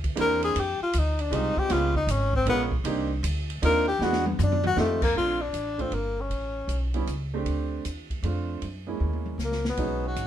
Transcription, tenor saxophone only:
0.20 0.42 A#4 medium
0.44 0.61 G#4 medium
0.60 0.82 G4 medium
0.83 1.00 F4 medium
0.98 1.22 D#4 medium
1.21 1.37 D4 medium
1.35 1.60 D#4 medium
1.59 1.74 G4 loud
1.72 1.96 F4 medium
1.96 2.13 D#4 medium
2.11 2.35 C#4 medium
2.36 2.47 C4 medium
2.49 2.64 B3 medium
3.65 3.87 A#4 medium
3.88 4.05 G4 medium
4.04 4.27 F#4 medium
4.27 4.43 B3 medium
4.43 4.66 D4 medium
4.67 4.78 F#4 loud
4.80 5.02 A3 medium
5.03 5.15 A#3 medium
5.17 5.43 F4 medium
5.41 5.82 D4 medium
5.81 5.95 C4 medium
5.94 6.22 A#3 medium
6.20 6.96 C#4 medium
9.44 9.66 A#3 medium
9.69 10.08 B3 medium
10.07 10.26 F#4 medium

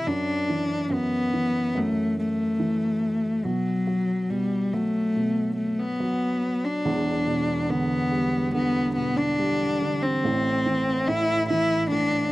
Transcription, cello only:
0.07 0.94 D4 medium
0.92 1.79 B3 medium
1.77 2.18 A3 medium
2.19 3.46 A3 medium
3.45 4.31 F#3 medium
4.30 4.74 G3 medium
4.73 5.56 A3 medium
5.57 5.81 A3 medium
5.79 6.66 B3 medium
6.64 7.72 D4 medium
7.70 8.54 B3 medium
8.55 8.94 B3 medium
8.96 9.18 B3 medium
9.16 10.04 D4 medium
10.02 11.09 C4 medium
11.08 11.49 E4 loud
11.50 11.89 E4 medium
11.91 12.31 D4 medium

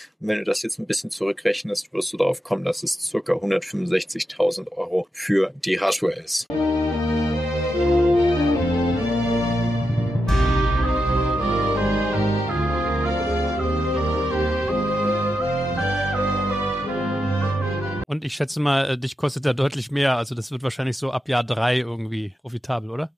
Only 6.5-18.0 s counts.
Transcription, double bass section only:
6.53 7.75 D#2 medium
7.75 8.15 D2 medium
8.16 8.56 D#2 medium
8.57 9.00 F1 medium
8.99 10.07 A#1 medium
10.28 10.61 C2 medium
10.65 10.98 C2 medium
11.02 11.35 C2 medium
11.39 11.71 G#1 medium
11.76 12.09 G#1 medium
12.12 12.45 G#1 medium
12.49 12.82 D2 medium
12.86 13.18 D2 medium
13.23 13.55 D2 medium
13.59 13.91 D#2 medium
13.96 14.28 D#2 medium
14.32 14.64 D#2 medium
14.69 15.37 G#1 medium
15.42 15.78 F1 medium
15.77 16.88 G1 medium
16.88 17.22 G#1 medium
17.24 18.01 G1 medium

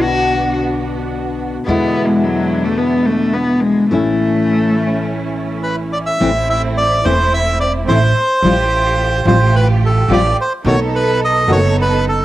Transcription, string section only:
0.00 1.57 B3 medium
0.00 1.56 D4 medium
0.00 1.57 F#4 medium
1.67 3.80 G#3 medium
1.67 3.80 D4 medium
1.67 3.80 E4 medium
3.92 6.08 A3 medium
3.92 6.08 C#4 medium
3.92 6.08 E4 medium
6.20 7.00 A3 medium
6.20 7.00 C4 medium
6.20 7.00 E4 medium
7.03 7.83 A3 medium
7.03 7.83 C4 medium
7.03 7.84 E4 medium
7.88 8.11 A3 medium
7.88 8.11 C4 medium
7.88 8.11 E4 medium
8.42 9.22 A3 medium
8.42 9.22 F4 medium
8.42 9.22 G4 medium
9.26 10.05 A3 medium
9.26 10.05 F4 medium
9.26 10.05 G4 loud
10.09 10.33 A3 medium
10.09 10.33 F4 medium
10.09 10.33 G4 loud
10.64 11.44 B3 medium
10.64 11.44 D#4 medium
10.64 11.44 A4 loud
11.48 12.24 B3 medium
11.48 12.24 D#4 medium
11.48 12.24 A4 loud

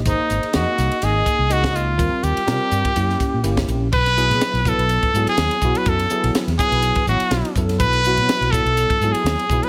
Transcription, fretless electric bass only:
0.05 0.16 G#1 medium
0.30 0.40 G#1 medium
0.55 0.65 F2 medium
0.78 0.88 C2 medium
1.02 1.21 G#1 loud
1.39 1.50 C2 medium
1.50 1.99 C#2 medium
1.99 2.09 D#2 medium
2.13 muted fretless electric bass stroke soft
2.23 2.33 D#2 medium
2.47 2.58 C3 medium
2.71 2.82 G2 medium
2.96 3.15 F#2 medium
3.34 3.42 A#2 medium
3.44 3.66 G1 medium
3.68 3.90 A#1 medium
3.92 4.31 B1 medium
4.29 4.38 B2 medium
4.40 muted fretless electric bass stroke soft
4.53 4.72 B1 medium
4.78 4.97 B1 medium
5.14 5.24 G#2 medium
5.26 muted fretless electric bass stroke soft
5.37 5.48 D#2 medium
5.62 5.72 B1 medium
5.86 6.05 F#2 medium
6.23 6.32 B1 medium
6.47 6.56 E2 medium
6.71 6.90 B1 medium
7.07 7.17 A1 medium
7.20 muted fretless electric bass stroke soft
7.31 7.41 B1 medium
7.55 7.82 F#2 medium
7.80 8.18 B1 medium
8.17 8.25 B2 medium
8.28 muted fretless electric bass stroke soft
8.41 8.60 B1 medium
8.65 8.84 B1 medium
9.01 9.11 G#2 medium
9.14 muted fretless electric bass stroke soft
9.24 9.35 D#2 medium
9.49 9.60 B1 medium

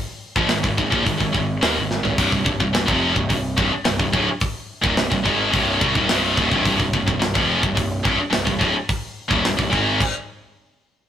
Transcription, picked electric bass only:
0.36 0.49 A#1 medium
0.52 0.63 G#1 medium
0.64 0.77 G#1 medium
0.79 0.92 G#1 medium
0.93 1.06 A#1 loud
1.07 1.20 G#1 medium
1.21 1.34 G#1 medium
1.35 1.61 G#1 medium
1.64 1.76 D#2 medium
1.78 2.03 G#1 medium
2.05 2.18 G#1 medium
2.19 2.32 C1 loud
2.33 2.46 C1 medium
2.47 2.59 C1 medium
2.60 2.73 C1 medium
2.75 2.88 C1 medium
2.89 3.15 F1 medium
3.17 3.29 C1 medium
3.31 3.56 C1 medium
3.58 3.71 C1 loud
3.74 muted picked electric bass stroke soft
3.88 4.00 C1 medium
4.00 4.13 C1 medium
4.14 4.27 D1 loud
4.84 4.97 D#1 medium
4.99 5.11 C1 medium
5.12 5.25 C1 medium
5.26 5.52 G#1 medium
5.54 5.80 C1 medium
5.81 5.95 C2 loud
5.96 6.09 D#1 medium
6.10 6.36 C1 medium
6.38 6.51 D#1 loud
6.52 6.65 C1 loud
6.66 6.79 C1 loud
6.80 6.93 C1 medium
6.94 7.07 C1 medium
7.08 7.21 C1 medium
7.24 7.35 C1 medium
7.36 7.62 F1 loud
7.64 7.76 C1 medium
7.78 8.03 C1 medium
8.05 8.18 C1 medium
8.22 muted picked electric bass stroke soft
8.35 8.46 C1 medium
8.47 8.60 C1 medium
8.62 8.75 D1 loud
9.31 9.44 D#1 medium
9.46 9.58 C1 medium
9.59 9.72 C1 medium
9.73 9.99 G#1 medium

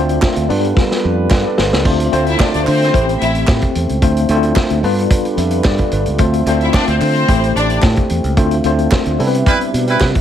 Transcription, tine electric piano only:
0.00 0.49 A3 medium
0.00 0.49 C4 medium
0.00 0.48 D4 medium
0.00 0.49 F4 medium
0.00 0.50 C5 medium
0.49 1.36 G3 loud
0.49 1.37 B3 loud
0.49 1.31 D4 medium
0.49 1.31 F4 medium
0.49 1.31 B4 loud
1.31 1.45 B4 medium
1.31 1.45 F5 medium
1.46 1.58 A4 medium
1.46 1.58 D5 medium
1.58 1.72 F4 medium
1.58 1.72 B4 medium
1.73 1.85 D4 medium
1.73 1.98 G4 medium
1.85 2.04 A3 medium
1.85 2.04 C4 medium
1.85 2.04 D4 medium
1.85 2.04 F4 medium
1.85 2.04 C5 loud
2.12 2.85 A3 medium
2.12 2.85 C4 medium
2.12 2.86 D4 medium
2.12 2.86 F4 medium
2.12 2.86 C5 loud
2.93 3.81 A3 medium
2.93 3.81 C4 medium
2.93 3.81 E4 medium
2.93 3.81 G4 medium
2.93 3.82 C5 medium
4.02 4.21 A3 medium
4.02 4.21 C4 medium
4.02 4.21 D4 medium
4.02 4.21 F4 medium
4.02 4.22 C5 medium
4.30 4.84 A3 medium
4.30 4.84 C4 medium
4.30 4.83 D4 medium
4.30 4.37 E4 medium
4.30 4.85 C5 loud
4.37 4.83 F4 medium
4.83 5.71 G3 medium
4.83 5.71 B3 medium
4.83 5.71 D4 medium
4.83 5.71 F4 medium
4.83 5.71 B4 loud
5.38 5.63 E5 medium
5.66 5.91 D5 medium
5.93 6.18 B4 medium
6.19 6.38 A3 medium
6.19 6.38 C4 medium
6.19 6.39 D4 medium
6.19 6.39 F4 medium
6.19 6.39 C5 medium
6.47 7.20 A3 medium
6.47 7.21 C4 medium
6.47 7.21 D4 medium
6.47 7.21 F4 medium
6.47 7.21 C5 loud
7.28 8.16 A3 medium
7.28 8.16 C4 medium
7.28 8.16 E4 medium
7.28 8.16 G4 medium
7.28 8.16 C5 loud
8.38 8.56 A3 medium
8.38 8.56 C4 medium
8.38 8.57 D4 medium
8.38 8.57 F4 medium
8.38 8.57 C5 loud
8.65 9.19 A3 medium
8.65 9.19 C4 medium
8.65 9.20 D4 medium
8.65 9.20 F4 medium
8.65 9.20 C5 loud
9.19 10.06 G3 loud
9.19 10.07 B3 medium
9.19 10.07 C4 medium
9.19 10.07 E4 medium
9.19 9.26 A4 medium
9.27 10.11 B4 loud

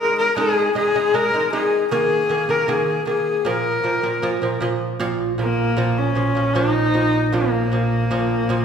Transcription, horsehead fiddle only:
0.00 0.18 A#4 loud
0.18 0.36 A#4 medium
0.37 0.73 G#4 loud
0.76 1.16 G#4 loud
1.14 1.52 A#4 loud
1.52 1.88 G#4 medium
1.91 2.52 G#4 loud
2.50 2.71 A#4 medium
2.69 3.07 G#4 medium
3.07 3.48 G#4 medium
3.46 4.62 A#4 medium
5.40 5.99 A#3 medium
5.98 6.55 C#4 medium
6.54 7.35 D#4 loud
7.33 8.64 A#3 medium

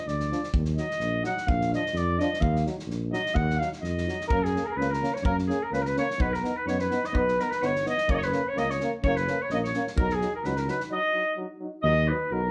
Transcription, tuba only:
0.05 0.31 D2 medium
0.53 0.79 D#2 loud
1.00 1.26 A#1 medium
1.47 1.73 A#1 loud
1.93 2.20 F2 medium
2.40 2.67 D#2 loud
2.86 3.13 A#1 medium
3.34 3.60 D#2 loud
3.82 4.08 F2 loud
4.29 4.55 F#2 loud
4.76 5.02 C#2 medium
5.23 5.49 F#2 loud
5.71 5.97 C#2 medium
6.18 6.45 B1 loud
6.66 6.92 F#2 medium
7.12 7.39 B1 loud
7.61 7.87 G1 medium
8.08 8.34 F#1 medium
8.57 8.82 C#2 medium
9.02 9.28 F#1 loud
9.50 9.76 A#1 medium
9.96 10.22 B1 loud
10.44 10.70 C#2 medium
11.83 12.10 D#2 loud
12.31 12.50 B1 loud

